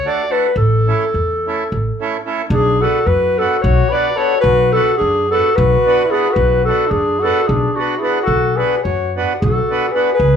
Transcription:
0.05 A3 D4 F#4 A4 D5
0.29 A3 D4 F#4 A4 B4
0.56 A1 A4
0.87 A3 C#4 E4 A4
1.14 E2
1.47 A3 C#4 E4 A4
1.72 A1
2.00 A3 C#4 E4 A4
2.25 A3 C#4 E4 A4
2.49 B1 D4 G#4
2.81 B3 D4 F#4 A4 B4
3.06 F#2 F#4 B4
3.38 B3 D4 F#4 A4 B4
3.62 B1 F#4 C#5
3.90 B3 D4 F#4 B4 D5
4.16 B3 D4 F#4 A4 B4 C#5
4.41 B1 F#4 B4
4.72 B3 D4 F#4 A4 B4
4.97 D4 G#4
5.01 F#2
5.28 B3 D4 F#4 A4
5.33 F#4 B4
5.55 B1 F#4 B4
5.86 B3 D4 F#4 B4
6.06 E4
6.11 B3 D4 F#4 G#4 B4
6.31 F#4 B4
6.36 B1
6.65 B3 D4 F#4 A4
6.69 B4
6.88 F#2 D4 G#4
7.20 B3 F#4 A4
7.24 D4 F#4 B4
7.47 B1 D4 G#4
7.73 D4 F#4
7.77 B3 D4 F#4 B4
7.98 B3 E4 G#4
8.02 D4 F#4 B4
8.22 F#4 A4
8.27 B1
8.56 B3 D4 F#4 G#4 B4
8.83 F#2 F#4 C#5
9.16 B3 D4 F#4 B4
9.40 B1 F#4 A4
9.70 B3 D4 F#4 B4
9.91 B3 D4 F#4 G#4 B4
9.95 B4
10.14 G#4 B4
10.20 C#2

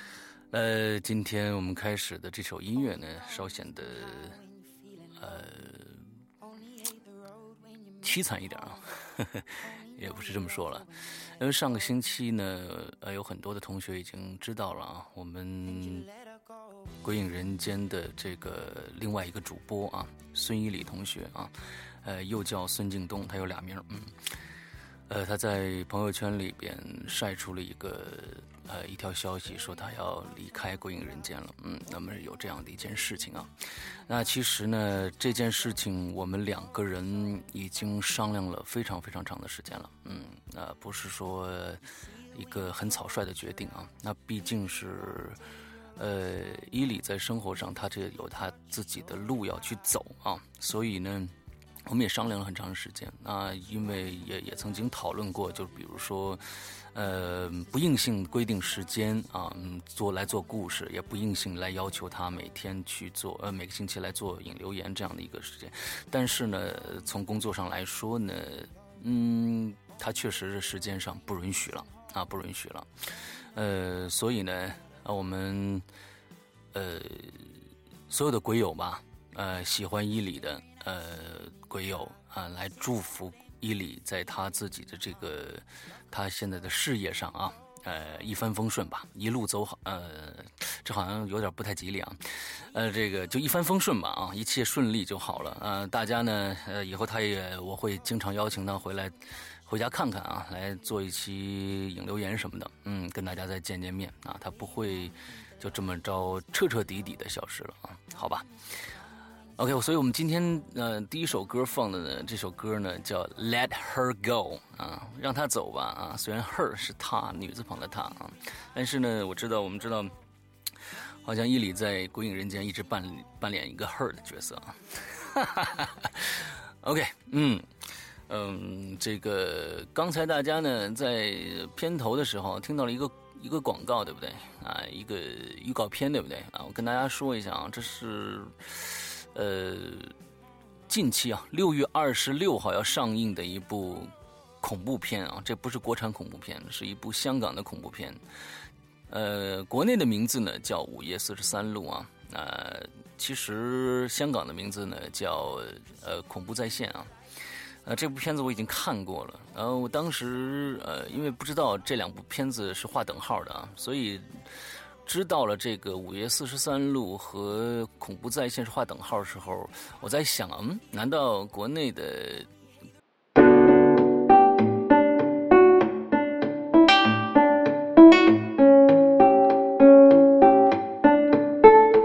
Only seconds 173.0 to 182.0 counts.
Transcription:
173.36 D2 D3 B3 D4 F#4
173.68 D4
173.98 D3
174.29 G4
174.58 A2
174.90 D4
175.19 D3
175.51 F#4
175.81 D2
176.12 D4
176.42 D3
176.74 E4
176.88 G4
177.05 A2
177.35 D4
177.66 D3
177.97 E4
178.12 F#4
178.27 A2
178.58 C#4
178.89 E3
179.20 G4
179.50 E2
179.80 C#4
180.11 E3
180.42 G4
180.72 G2
181.04 D4
181.33 D3
181.64 A4
181.94 D2

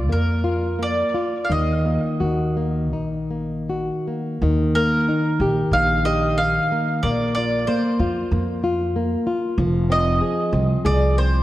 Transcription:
Already playing: D5
0.09 F2 A#3 A#4
0.44 F4
0.79 A#3 D5
1.14 F4
1.44 F5
1.49 D#2 D#3 D#5
1.85 A#3
2.20 D#2 F#4
2.57 A#3
2.92 A#1 D#4
3.31 A#3
3.70 F#4
4.08 A#3
4.42 D#2 D#3
4.75 A#3 A#4
5.09 D#4
5.40 A#1 G4
5.71 A#1 D#4 F5
6.05 G4 D#5
6.38 D#4 F5
6.72 A#3
7.03 A#1 A#3 D5
7.35 F4 D5
7.67 A#3 C5
7.99 F2 F4
8.31 F2 A#3
8.64 F4
8.96 A#3
9.27 F4
9.58 F1 F3
9.90 C4 D#5
10.21 G#4
10.52 C2 C4
10.85 C2 G#4 D5
11.18 C4 C5

